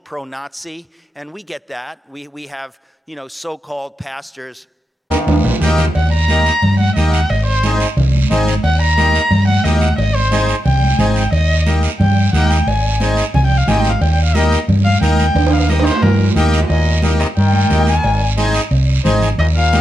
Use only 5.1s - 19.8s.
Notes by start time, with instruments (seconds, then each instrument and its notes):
Already playing: trombone D#3
5.11 high timbale, short guiro
5.27 fingered electric bass D#2, cowbell, high conga, high timbale, long guiro
5.44 fingered electric bass A#1, low conga, low timbale
5.61 fingered electric bass D#2, accordion A#3 D#4 G4, low timbale, short guiro
5.78 low conga, low timbale, short guiro
5.95 fingered electric bass D#2, erhu F#5, cowbell, high conga, long guiro
6.13 erhu A#5
6.28 accordion A#3 D#4 G4, cowbell, high conga, short guiro
6.46 short guiro
6.62 fingered electric bass G2, cowbell, high conga, low conga, long guiro
6.79 erhu F#5, high conga
6.96 fingered electric bass D#2, accordion A#3 D#4 G4, erhu D#5, cowbell, high conga, short guiro
7.12 erhu F#5, short guiro
7.29 fingered electric bass G#1, erhu D#5, cowbell, high conga, long guiro
7.46 erhu C5
7.63 accordion C4 D#4 G#4, cowbell, high conga, short guiro
7.80 short guiro
7.97 fingered electric bass C2, cowbell, high conga, low conga, long guiro
8.14 high conga
8.30 fingered electric bass G#1, accordion C4 D#4 G#4, cowbell, high conga, low conga, short guiro
8.47 high conga, short guiro
8.64 fingered electric bass D#2, erhu F#5, cowbell, high conga, long guiro
8.81 erhu A#5
8.97 accordion A#3 D#4 G4, cowbell, high conga, short guiro
9.15 short guiro
9.31 fingered electric bass G2, cowbell, high conga, low conga, long guiro
9.48 erhu F#5, high conga
9.64 fingered electric bass D#2, accordion A#3 D#4 G4, erhu D#5, cowbell, high conga, low timbale, short guiro
9.81 erhu F#5, high conga, short guiro
9.98 fingered electric bass G#1, erhu D#5, cowbell, high conga, low conga, long guiro
10.15 erhu C5
10.31 accordion C4 D#4 G#4, cowbell, high conga, short guiro
10.49 short guiro
10.65 fingered electric bass C2, erhu G5, cowbell, high conga, low conga, long guiro
10.82 high conga
10.98 fingered electric bass G#1, accordion C4 D#4 G#4, erhu G#5, cowbell, high conga, low conga, short guiro
11.16 erhu G5, short guiro
11.32 fingered electric bass D#2, erhu D#5, cowbell, high conga, long guiro
11.66 accordion A#3 D#4 G4, cowbell, high conga, short guiro
11.83 short guiro
12.00 fingered electric bass G2, erhu G5, cowbell, high conga, low conga, long guiro
12.33 fingered electric bass D#2, accordion A#3 D#4 G4, erhu F#5, cowbell, high conga, short guiro
12.50 erhu G5, high conga, short guiro
12.67 fingered electric bass G#1, erhu G#5, cowbell, high conga, long guiro
13.00 accordion C4 D#4 G#4, cowbell, high conga, short guiro
13.17 short guiro
13.34 fingered electric bass C2, erhu G#5, cowbell, high conga, low conga, long guiro
13.46 erhu G5
13.57 erhu F5
13.68 fingered electric bass G#1, accordion C4 D#4 G4, erhu G#5, cowbell, high conga, low conga, low timbale, short guiro
13.80 erhu G5
13.84 high conga, short guiro
13.90 erhu F5
14.01 fingered electric bass D#2, erhu G5, cowbell, high conga, long guiro
14.13 erhu G5
14.24 erhu F5
14.35 accordion A#3 D#4 G4, erhu D#5, cowbell, high conga, short guiro
14.52 short guiro
14.68 fingered electric bass G2, cowbell, high conga, low conga, long guiro
14.85 erhu F5, high conga
15.01 fingered electric bass D#2, accordion A#3 D#4 A#4, erhu G5, cowbell, high conga, short guiro
15.19 high conga, short guiro
15.35 fingered electric bass D#2, cowbell, high conga, low conga, high timbale, long guiro
15.47 high timbale
15.53 erhu F5
15.57 high timbale
15.68 accordion A#3 D#4 G4, erhu D#5, cowbell, high conga, short guiro
15.79 high timbale
15.85 erhu C5, short guiro
15.91 low timbale
16.02 fingered electric bass G2, erhu A#4, cowbell, high conga, low conga, low timbale, long guiro
16.19 high conga
16.25 low timbale
16.36 fingered electric bass D#2, accordion A#3 D#4 G4, cowbell, high conga, short guiro
16.53 short guiro
16.58 low timbale
16.69 fingered electric bass D#2, trombone A#2, erhu D#5, cowbell, high conga, long guiro
17.02 accordion A#3 D#4 G4, high conga, short guiro
17.19 trombone C3, erhu D#5, short guiro
17.36 fingered electric bass G2, trombone D#3, erhu G5, cowbell, high conga, long guiro
17.53 high conga
17.70 fingered electric bass D#2, accordion A#3 D#4 G4, high conga, low timbale, short guiro
17.87 trombone D#3, erhu G#5, short guiro
18.04 fingered electric bass G#1, cowbell, high conga, long guiro
18.37 accordion C4 D#4 G#4, high conga, short guiro
18.55 short guiro
18.71 fingered electric bass C2, cowbell, high conga, long guiro
19.05 fingered electric bass G#1, accordion C4 D#4 G#4, high conga, low conga, short guiro
19.22 low conga, short guiro
19.38 fingered electric bass D#2, trombone A#2, erhu D#5, cowbell, high conga, long guiro
19.56 trombone A#2, erhu F5
19.73 accordion A#3 D#4 G4, high conga, short guiro